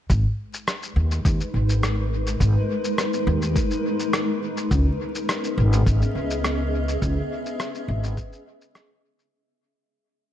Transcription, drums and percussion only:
0.10 kick, shaker
0.54 shaker
0.68 cross-stick, shaker
0.83 shaker
1.11 shaker
1.25 kick, shaker
1.41 shaker
1.69 shaker
1.83 cross-stick, shaker
2.27 shaker
2.40 kick, shaker
2.85 shaker
2.98 cross-stick, shaker
3.13 shaker
3.42 shaker
3.56 kick, shaker
3.71 shaker
4.00 shaker
4.13 cross-stick, shaker
4.57 shaker
4.71 kick, shaker
5.15 shaker
5.29 cross-stick, shaker
5.44 shaker
5.73 shaker
5.87 kick, shaker
6.02 shaker
6.31 shaker
6.44 cross-stick, shaker
6.88 shaker
7.02 kick, shaker
7.46 shaker
7.60 cross-stick, shaker
7.75 shaker
8.04 shaker
8.17 kick, shaker
8.33 shaker
8.61 shaker
8.75 cross-stick, shaker
9.19 shaker

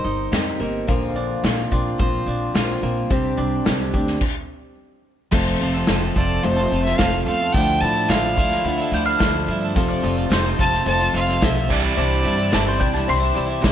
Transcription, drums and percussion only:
0.33 snare, closed hi-hat
0.89 kick, closed hi-hat
1.45 snare, closed hi-hat
1.72 kick
1.99 kick, closed hi-hat
2.55 snare, closed hi-hat
3.10 kick, closed hi-hat
3.66 snare, closed hi-hat
3.94 kick
4.07 snare
4.21 kick, crash
5.32 kick, crash
5.60 open hi-hat
5.87 snare, open hi-hat
6.16 kick, open hi-hat
6.43 open hi-hat
6.72 open hi-hat
6.86 snare
6.99 kick, snare, open hi-hat
7.26 open hi-hat
7.54 kick, open hi-hat
7.82 open hi-hat
8.10 snare, open hi-hat
8.37 kick, open hi-hat
8.52 snare
8.65 open hi-hat
8.93 open hi-hat
9.20 kick, snare, open hi-hat
9.48 open hi-hat
9.76 kick, open hi-hat
10.04 open hi-hat
10.32 snare, open hi-hat
10.59 kick, open hi-hat
10.73 snare
10.87 open hi-hat
11.15 open hi-hat
11.29 snare
11.42 kick, snare, open hi-hat
11.70 kick, crash
12.26 open hi-hat
12.53 snare, open hi-hat
12.81 kick, open hi-hat
12.95 snare
13.09 open hi-hat
13.36 open hi-hat
13.64 kick, snare, open hi-hat

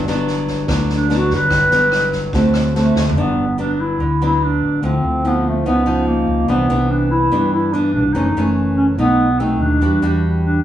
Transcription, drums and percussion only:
0.07 snare
0.27 snare
0.47 kick, snare
0.68 kick, cross-stick, snare
0.89 snare
1.10 snare
1.30 kick, snare
1.50 kick, cross-stick, snare
1.71 snare
1.92 cross-stick, snare
2.12 kick, snare
2.33 kick, snare
2.54 cross-stick, snare
2.75 snare
2.96 snare
3.09 floor tom

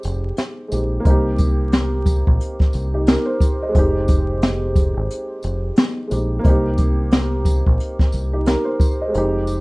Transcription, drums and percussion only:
0.03 closed hi-hat, tambourine
0.37 snare, closed hi-hat
0.72 closed hi-hat, tambourine
1.05 kick, closed hi-hat
1.38 kick, closed hi-hat, tambourine
1.72 snare, closed hi-hat
2.06 kick, closed hi-hat, tambourine
2.27 kick
2.41 closed hi-hat
2.60 kick, snare
2.73 closed hi-hat, tambourine
3.07 snare, closed hi-hat
3.40 kick, closed hi-hat, tambourine
3.75 kick, closed hi-hat
4.08 kick, closed hi-hat, tambourine
4.42 snare, closed hi-hat
4.76 kick, closed hi-hat, tambourine
5.10 closed hi-hat
5.43 closed hi-hat, tambourine
5.76 snare, closed hi-hat
6.11 closed hi-hat, tambourine
6.45 kick, closed hi-hat
6.78 kick, closed hi-hat, tambourine
7.11 snare, closed hi-hat
7.45 kick, closed hi-hat, tambourine
7.67 kick
7.80 closed hi-hat
7.99 kick, snare
8.12 closed hi-hat, tambourine
8.46 snare, closed hi-hat
8.80 kick, closed hi-hat, tambourine
9.14 closed hi-hat
9.47 closed hi-hat, tambourine

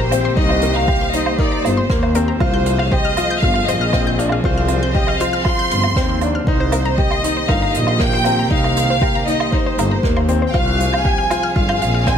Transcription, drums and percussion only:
0.11 closed hi-hat, low woodblock
0.37 kick
0.49 low woodblock
0.62 closed hi-hat
0.88 kick, low woodblock
1.13 closed hi-hat
1.26 low woodblock
1.39 kick
1.65 closed hi-hat, low woodblock
1.90 kick, cross-stick
2.03 low woodblock
2.15 closed hi-hat
2.40 kick, low woodblock
2.66 closed hi-hat
2.79 low woodblock
2.92 kick
3.17 closed hi-hat, low woodblock
3.43 kick
3.54 low woodblock
3.68 closed hi-hat
3.93 kick, cross-stick, low woodblock
4.19 closed hi-hat
4.29 low woodblock
4.44 kick
4.68 closed hi-hat, low woodblock
4.95 kick
5.07 low woodblock
5.20 closed hi-hat
5.45 kick, low woodblock
5.71 closed hi-hat
5.84 low woodblock
5.96 kick, cross-stick
6.21 closed hi-hat, low woodblock
6.47 kick
6.72 closed hi-hat, low woodblock
6.98 kick
7.11 low woodblock
7.24 closed hi-hat
7.49 kick, low woodblock
7.74 closed hi-hat
7.87 low woodblock
8.00 kick, cross-stick
8.24 closed hi-hat, low woodblock
8.51 kick
8.64 low woodblock
8.76 closed hi-hat
9.02 kick, low woodblock
9.28 closed hi-hat
9.40 low woodblock
9.52 kick
9.78 closed hi-hat, low woodblock
10.03 kick, cross-stick
10.17 low woodblock
10.28 closed hi-hat
10.54 kick, low woodblock
10.80 closed hi-hat
10.94 low woodblock
11.05 kick
11.30 closed hi-hat, low woodblock
11.56 kick
11.69 low woodblock
11.82 closed hi-hat
12.07 kick, cross-stick, low woodblock

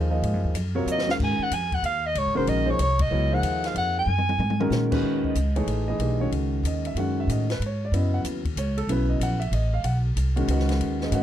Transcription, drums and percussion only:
0.23 ride
0.55 hi-hat pedal, ride
0.87 hi-hat pedal
0.99 snare
1.09 snare
1.20 kick, crash
1.51 hi-hat pedal, ride
1.72 kick, ride
1.84 ride
2.15 ride
2.47 ride
2.79 hi-hat pedal, ride
2.99 kick, ride
3.43 hi-hat pedal, ride
3.64 snare, ride
3.76 ride
4.08 mid tom
4.18 mid tom
4.29 mid tom
4.40 mid tom
4.50 mid tom
4.61 mid tom
4.71 snare, hi-hat pedal
4.92 kick, crash
5.24 kick
5.35 hi-hat pedal, ride
5.56 ride
5.68 ride
6.00 ride
6.32 ride
6.65 hi-hat pedal, ride
6.85 ride
6.97 ride
7.30 hi-hat pedal, ride
7.50 snare, ride
7.62 ride
7.94 ride
8.25 hi-hat pedal, ride
8.45 kick, ride
8.57 hi-hat pedal, ride
8.78 ride
8.89 ride
9.21 hi-hat pedal, ride
9.42 ride
9.53 ride
9.84 ride
10.17 hi-hat pedal, ride
10.37 ride
10.48 ride
10.60 snare
10.69 snare, ride
10.81 ride
11.01 snare
11.12 hi-hat pedal, ride

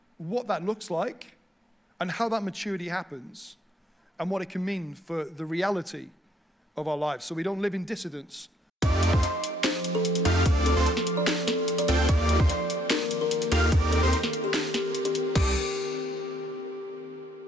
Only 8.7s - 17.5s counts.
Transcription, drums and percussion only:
8.82 kick, closed hi-hat, ride
9.03 closed hi-hat
9.13 kick
9.23 closed hi-hat
9.44 closed hi-hat
9.64 snare, closed hi-hat, ride
9.84 closed hi-hat
10.05 closed hi-hat
10.15 closed hi-hat
10.25 closed hi-hat
10.46 kick, closed hi-hat, ride
10.66 closed hi-hat
10.86 closed hi-hat
10.97 snare
11.07 closed hi-hat
11.27 snare, closed hi-hat, ride
11.48 snare, closed hi-hat
11.68 closed hi-hat
11.78 closed hi-hat
11.88 closed hi-hat
12.09 kick, closed hi-hat, ride
12.29 closed hi-hat
12.40 kick
12.49 closed hi-hat
12.70 closed hi-hat
12.90 snare, closed hi-hat, ride
13.11 closed hi-hat
13.31 closed hi-hat
13.42 closed hi-hat
13.52 closed hi-hat
13.72 kick, closed hi-hat, ride
13.92 closed hi-hat
14.13 closed hi-hat
14.23 snare
14.33 closed hi-hat
14.54 snare, closed hi-hat, ride
14.74 snare, closed hi-hat
14.95 closed hi-hat
15.05 closed hi-hat
15.15 closed hi-hat
15.35 kick, crash

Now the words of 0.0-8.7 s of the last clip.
what that looks like and how that maturity happens and what it can mean for the reality of our lives. So we don't live in dissidence,